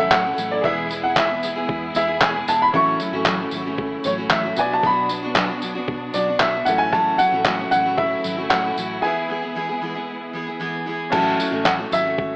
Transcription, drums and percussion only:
0.11 kick loud
0.11 clap loud
0.38 tambourine medium
0.64 kick loud
0.91 tambourine medium
1.16 kick loud
1.16 clap loud
1.43 tambourine medium
1.69 kick loud
1.95 tambourine medium
2.21 kick loud
2.21 clap loud
2.48 tambourine medium
2.74 kick loud
3.00 tambourine medium
3.26 kick loud
3.26 clap loud
3.51 tambourine medium
3.78 kick loud
4.04 tambourine medium
4.30 kick loud
4.30 clap loud
4.56 tambourine medium
4.83 kick loud
5.09 tambourine medium
5.35 kick loud
5.35 clap loud
5.62 tambourine medium
5.88 kick loud
6.14 tambourine medium
6.40 kick loud
6.40 clap loud
6.66 tambourine medium
6.93 kick loud
7.19 tambourine medium
7.45 kick loud
7.45 clap loud
7.72 tambourine medium
7.98 kick loud
8.24 tambourine medium
8.50 kick loud
8.50 clap loud
8.78 tambourine medium
11.12 kick loud
11.12 crash loud
11.40 tambourine medium
11.65 kick loud
11.65 clap loud
11.92 tambourine medium
12.18 kick loud

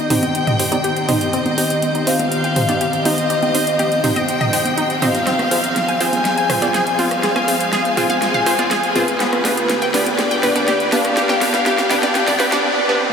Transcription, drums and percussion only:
0.10 mid tom medium
0.10 open hi-hat loud
0.23 closed hi-hat medium
0.23 high conga medium
0.35 closed hi-hat medium
0.47 closed hi-hat soft
0.47 mid tom medium
0.59 open hi-hat loud
0.72 closed hi-hat medium
0.72 high conga medium
0.84 closed hi-hat medium
0.96 closed hi-hat soft
1.09 mid tom medium
1.09 open hi-hat loud
1.09 high conga medium
1.21 closed hi-hat medium
1.33 closed hi-hat soft
1.46 closed hi-hat soft
1.46 high conga medium
1.58 open hi-hat loud
1.70 closed hi-hat medium
1.82 closed hi-hat medium
1.82 high conga medium
1.95 closed hi-hat soft
2.07 open hi-hat loud
2.19 closed hi-hat soft
2.19 high conga medium
2.32 closed hi-hat medium
2.44 closed hi-hat soft
2.56 mid tom medium
2.56 open hi-hat loud
2.69 closed hi-hat medium
2.69 high conga medium
2.81 closed hi-hat soft
2.93 closed hi-hat soft
3.05 open hi-hat loud
3.05 high conga medium
3.18 closed hi-hat soft
3.30 closed hi-hat soft
3.43 closed hi-hat soft
3.43 high conga medium
3.55 open hi-hat loud
3.67 closed hi-hat soft
3.79 closed hi-hat medium
3.79 high conga medium
3.92 closed hi-hat soft
4.04 mid tom medium
4.04 open hi-hat loud
4.16 closed hi-hat soft
4.16 high conga medium
4.28 closed hi-hat soft
4.41 closed hi-hat soft
4.41 mid tom loud
4.53 open hi-hat loud
4.65 closed hi-hat medium
4.65 high conga medium
4.78 closed hi-hat soft
4.90 closed hi-hat soft
5.02 mid tom medium
5.02 open hi-hat loud
5.02 high conga medium
5.15 closed hi-hat soft
5.27 snare soft
5.27 closed hi-hat soft
5.39 cross-stick medium
5.39 closed hi-hat soft
5.39 high conga medium
5.51 open hi-hat loud
5.64 closed hi-hat soft
5.76 snare medium
5.76 closed hi-hat medium
5.76 high conga medium
5.88 closed hi-hat soft
6.01 open hi-hat loud
6.13 closed hi-hat soft
6.13 high conga medium
6.25 snare medium
6.25 closed hi-hat soft
6.38 closed hi-hat soft
6.50 cross-stick medium
6.50 mid tom medium
6.50 open hi-hat loud
6.62 closed hi-hat medium
6.62 high conga medium
6.74 snare medium
6.74 closed hi-hat soft
6.87 closed hi-hat soft
6.99 open hi-hat loud
6.99 high conga medium
7.11 cross-stick medium
7.11 closed hi-hat medium
7.23 snare medium
7.23 closed hi-hat medium
7.36 cross-stick medium
7.36 closed hi-hat soft
7.36 high conga medium
7.48 open hi-hat loud
7.61 closed hi-hat medium
7.73 snare medium
7.73 closed hi-hat medium
7.73 high conga medium
7.85 closed hi-hat soft
7.97 mid tom medium
7.97 open hi-hat loud
8.10 closed hi-hat medium
8.10 high conga medium
8.22 snare medium
8.22 closed hi-hat medium
8.34 closed hi-hat soft
8.34 mid tom medium
8.46 cross-stick medium
8.46 open hi-hat loud
8.59 closed hi-hat medium
8.59 high conga medium
8.71 snare medium
8.71 closed hi-hat medium
8.83 closed hi-hat soft
8.96 mid tom medium
8.96 open hi-hat loud
8.96 high conga medium
9.08 closed hi-hat medium
9.20 snare medium
9.20 closed hi-hat medium
9.33 cross-stick medium
9.33 closed hi-hat soft
9.33 high conga medium
9.45 snare medium
9.45 open hi-hat loud
9.57 closed hi-hat medium
9.70 snare medium
9.70 closed hi-hat medium
9.70 high conga medium
9.82 closed hi-hat soft
9.94 snare medium
9.94 open hi-hat loud
10.06 closed hi-hat medium
10.06 high conga medium
10.19 snare medium
10.19 closed hi-hat medium
10.31 closed hi-hat soft
10.43 cross-stick medium
10.43 snare medium
10.43 mid tom medium
10.43 open hi-hat loud
10.56 closed hi-hat medium
10.56 high conga medium
10.68 snare medium
10.68 closed hi-hat medium
10.80 closed hi-hat soft
10.92 snare medium
10.92 open hi-hat loud
10.92 high conga medium
11.05 cross-stick medium
11.05 closed hi-hat medium
11.17 snare medium
11.17 closed hi-hat medium
11.29 cross-stick medium
11.29 snare medium
11.29 closed hi-hat soft
11.29 high conga loud
11.41 snare medium
11.41 open hi-hat loud
11.54 snare medium
11.54 closed hi-hat medium
11.66 snare loud
11.66 closed hi-hat medium
11.66 high conga medium
11.78 snare medium
11.78 closed hi-hat soft
11.91 snare loud
11.91 mid tom medium
11.91 open hi-hat loud
12.03 snare medium
12.03 closed hi-hat medium
12.03 high conga loud
12.15 snare loud
12.15 closed hi-hat medium
12.28 snare medium
12.28 mid tom medium
12.28 open hi-hat medium
12.40 cross-stick medium
12.40 snare loud
12.40 open hi-hat loud
12.52 snare medium
12.52 closed hi-hat medium
12.52 high conga medium

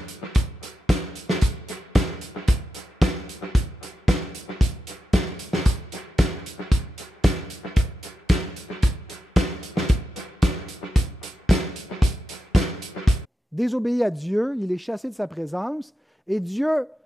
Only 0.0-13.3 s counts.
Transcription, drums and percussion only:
0.08 closed hi-hat medium
0.35 kick loud
0.35 closed hi-hat medium
0.63 closed hi-hat medium
0.89 kick medium
0.89 snare loud
0.89 closed hi-hat medium
1.16 closed hi-hat medium
1.29 snare medium
1.41 kick loud
1.41 closed hi-hat medium
1.69 closed hi-hat medium
1.95 kick loud
1.95 snare loud
1.95 closed hi-hat medium
2.21 closed hi-hat medium
2.48 kick loud
2.48 closed hi-hat medium
2.75 closed hi-hat medium
3.02 kick loud
3.02 snare loud
3.02 closed hi-hat medium
3.29 closed hi-hat medium
3.55 kick loud
3.55 closed hi-hat medium
3.83 closed hi-hat medium
4.08 kick loud
4.08 snare loud
4.08 closed hi-hat medium
4.35 closed hi-hat medium
4.61 kick loud
4.61 closed hi-hat medium
4.87 closed hi-hat medium
5.13 kick loud
5.13 snare loud
5.13 closed hi-hat medium
5.39 closed hi-hat medium
5.53 snare medium
5.66 kick loud
5.66 closed hi-hat medium
5.92 closed hi-hat medium
6.18 kick loud
6.18 snare loud
6.18 closed hi-hat medium
6.46 closed hi-hat medium
6.72 kick loud
6.72 closed hi-hat medium
6.98 closed hi-hat medium
7.24 kick loud
7.24 snare loud
7.24 closed hi-hat medium
7.50 closed hi-hat medium
7.76 kick loud
7.76 closed hi-hat medium
8.03 closed hi-hat medium
8.29 kick loud
8.29 snare loud
8.29 closed hi-hat medium
8.56 closed hi-hat medium
8.82 kick loud
8.82 closed hi-hat medium
9.10 closed hi-hat medium
9.36 kick loud
9.36 snare loud
9.36 closed hi-hat medium
9.63 closed hi-hat medium
9.77 snare medium
9.89 kick loud
9.89 closed hi-hat medium
10.16 closed hi-hat medium
10.42 kick loud
10.42 snare loud
10.42 closed hi-hat medium
10.68 closed hi-hat medium
10.96 kick loud
10.96 closed hi-hat medium
11.23 closed hi-hat medium
11.49 kick loud
11.49 snare loud
11.49 closed hi-hat medium
11.76 closed hi-hat medium
12.02 kick loud
12.02 closed hi-hat medium
12.29 closed hi-hat medium
12.55 kick loud
12.55 snare loud
12.55 closed hi-hat medium
12.82 closed hi-hat medium
13.07 kick loud
13.07 closed hi-hat medium

